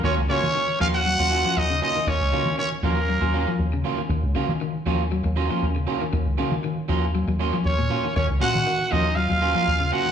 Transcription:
<<
  \new Staff \with { instrumentName = "Trumpet" } { \time 4/4 \key ees \minor \tempo 4 = 118 des''8 des''4 f''16 ges''4~ ges''16 ees''8 ees''8 | des''4 des''8 bes'4. r4 | r1 | r2. des''4 |
des''8 ges''4 ees''8 f''4. ges''8 | }
  \new Staff \with { instrumentName = "Tenor saxophone" } { \time 4/4 \key ees \minor des'8 des'4 f'16 ges'4~ ges'16 ees'8 ees'8 | des'4 des'8 bes4. r4 | r1 | r2. des'4 |
des'8 ges'4 ees'8 f'4. ges'8 | }
  \new Staff \with { instrumentName = "Clean electric guitar" } { \time 4/4 \key ees \minor <ges bes des' f'>16 r16 <ges bes des' f'>16 r8. <ges bes des' f'>16 r8 <bes des' f'>16 <ges bes des' f'>16 <bes des' f'>16 r8 <ges bes des' f'>16 r16 | r8 <ges bes des' f'>16 r8. <ges bes des' f'>16 r8 <des' f'>16 <ges bes des' f'>16 r8. <ges bes des' f'>16 r16 | r8 <ges bes des' f'>16 r8. <ges bes des' f'>16 r8. <ges bes des' f'>16 <bes des' f'>16 r8 <ges bes des' f'>16 r16 | r8 <ges bes des' f'>16 r8. <ges bes des' f'>16 r8. <ges bes des' f'>16 r8. <ges bes des' f'>16 r16 |
r8 <ges bes des' f'>16 r8. <ges bes des' f'>16 r8. <ges bes des' f'>16 <bes des' f'>16 r8 <ges bes des' f'>16 r16 | }
  \new Staff \with { instrumentName = "Clean electric guitar" } { \clef bass \time 4/4 \key ees \minor ees8 des8 ees8 f8 ges16 ges8 f8 des8 ees16 | ees8 des8 ees8 f8 ges16 ges8 f8 des8 ees16 | ees8 des8 ees8 f8 ges16 ges8 f8 des8 ees16 | ees8 des8 ees8 f8 ges16 ges8 f8 bes,8 ees16 |
ees8 bes,8 ees8 f8 ges16 ges8 f8 des8 ees16 | }
  \new Staff \with { instrumentName = "Fingered electric bass" } { \clef bass \time 4/4 \key ees \minor ees,16 des,16 r16 ees8 r16 ees,8. ees,8 r16 ees,8 r8 | ees,16 des,16 r16 ees8 r16 ees,8. ees,8 r16 ees,8 r8 | ees,16 des,16 r16 ees8 r16 ees,8. ees,8 r16 ees,8 r8 | ees,16 des,16 r16 ees8 r16 ees,8. ees,8 r16 ees,8 r8 |
ees,16 des,16 r16 ees8 r16 ees,8. ees,8 r16 ees,8 r8 | }
>>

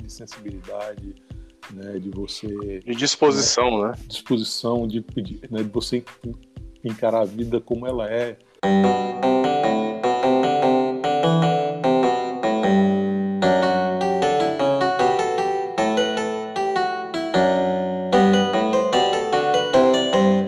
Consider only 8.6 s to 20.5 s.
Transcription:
<<
  \new Staff \with { instrumentName = "Harpsichord" } { \time 3/4 \key g \major \tempo 4 = 76 r2. | r2. | d'16 fis'8 g'16 a'16 e'8 fis'16 g'16 a'16 g'8 | a'16 b'16 a'8 g'16 fis'8 e'16 d'4 |
b4 g'8 fis'8 e'4 | }
  \new Staff \with { instrumentName = "Harpsichord" } { \clef bass \time 3/4 \key g \major << { g,16 b,8 c16 d16 a,8 b,16 c16 d16 c8 | d16 e16 d8 c16 b,8 a,16 g,4 | r2. | r2. |
g'16 b'8 c''16 d''16 a'8 b'16 c''16 d''16 c''8 | } \\ { r2. | r2. | fis,4 d8 cis8 b,4 | a,2 fis,4 |
g,8 a,8 b,8 d8 c8 g,8 | } >> }
>>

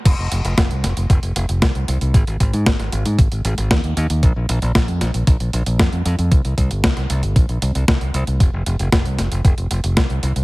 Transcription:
<<
  \new Staff \with { instrumentName = "Fingered electric bass" } { \clef bass \time 4/4 \key f \minor \tempo 4 = 115 f,,16 f,,16 f,,16 f,,16 f,,16 c,16 f,,16 f,,16 f,,16 f,,16 f,,16 f,,16 c,16 c,16 c,16 c,16 | aes,,16 aes,,16 aes,,16 aes,16 aes,,16 aes,,16 aes,,16 aes,16 aes,,16 aes,,16 aes,,16 aes,,16 ees,16 ees,16 ees,16 ees,16 | bes,,16 bes,,16 bes,,16 bes,,16 r16 f,16 bes,,16 bes,,16 bes,,16 bes,,16 bes,,16 bes,,16 f,16 f,16 f,16 f,16 | c,16 c,16 c,16 g,,16 c,16 c,16 c,16 g,,16 bes,,16 bes,,16 c,16 c,16 c,16 c,16 c,16 c,16 |
f,,16 f,,16 f,,16 f,,16 f,,16 c,16 f,,16 f,,16 f,,16 f,,16 f,,16 f,,16 c,16 c,16 c,16 c,16 | }
  \new DrumStaff \with { instrumentName = "Drums" } \drummode { \time 4/4 <cymc hh bd>8 hh16 hh16 <hh bd sn>16 hh16 <hh sn>16 hh16 <hh bd>16 hh16 hh16 hh16 <hh bd sn>16 hh16 hh16 hh16 | <hh bd>16 hh16 <hh bd>16 hh16 <hh bd sn>16 <hh sn>16 hh16 hh16 <hh bd>16 hh16 hh16 hh16 <hh bd sn>16 hh16 hh16 hh16 | <hh bd>8 hh16 hh16 <hh bd sn>16 hh16 <hh sn>16 hh16 <hh bd>16 hh16 hh16 hh16 <hh bd sn>16 hh16 hh16 hh16 | <hh bd>16 hh16 <hh bd>16 hh16 <hh bd sn>16 <hh sn>16 hh16 hh16 <hh bd>16 hh16 hh16 hh16 <hh bd sn>16 hh16 hh16 hh16 |
<hh bd>8 hh16 hh16 <hh bd sn>16 hh16 <hh sn>16 hh16 <hh bd>16 hh16 hh16 hh16 <hh bd sn>16 hh16 hh16 hh16 | }
>>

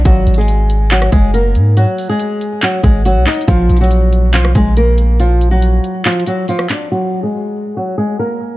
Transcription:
<<
  \new Staff \with { instrumentName = "Nylon-string guitar" } { \time 4/4 \key ees \minor \tempo 4 = 140 <ges ges'>8. <aes aes'>4~ <aes aes'>16 <ges ges'>8 <aes aes'>8 <bes bes'>4 | <ges ges'>8. <aes aes'>4~ <aes aes'>16 <ges ges'>8 <aes aes'>8 <ges ges'>8 <ees' ees''>8 | <f f'>8. <ges ges'>4~ <ges ges'>16 <f f'>8 <aes aes'>8 <bes bes'>4 | <f f'>8. <ges ges'>4~ <ges ges'>16 <f f'>8 <ges ges'>8 <f f'>8 <d' d''>8 |
<ges ges'>8. <aes aes'>4~ <aes aes'>16 <ges ges'>8 <aes aes'>8 <bes bes'>4 | }
  \new Staff \with { instrumentName = "808-style bass" } { \clef bass \time 4/4 \key ees \minor aes,,8 aes,,2 ges,,4 aes,8~ | aes,16 r2 r16 aes,,8. ces,16 r8 | bes,,8 bes,,4. ces,8 bes,,4.~ | bes,,4. r2 r8 |
r1 | }
  \new DrumStaff \with { instrumentName = "Drums" } \drummode { \time 4/4 \tuplet 3/2 { <hh bd>16 r16 r16 hh16 hh16 hh16 } hh8 hh8 <hc hh>16 ss16 <hh bd>8 hh8 hh8 | hh8 hho8 hh8 hh8 <hc hh>8 <hh bd>8 \tuplet 3/2 { hh16 r16 r16 <hc hh>16 hh16 hh16 } | \tuplet 3/2 { <hh bd>16 r16 r16 hh16 hh16 hh16 } hh8 hh8 <hc hh>16 ss16 <hh bd>8 hh8 hh8 | hh8 hh8 hh8 hh8 \tuplet 3/2 { <hc hh>16 hh16 hh16 hh16 r16 r16 } hh16 ss16 <hc hh>8 |
r4 r4 r4 r4 | }
>>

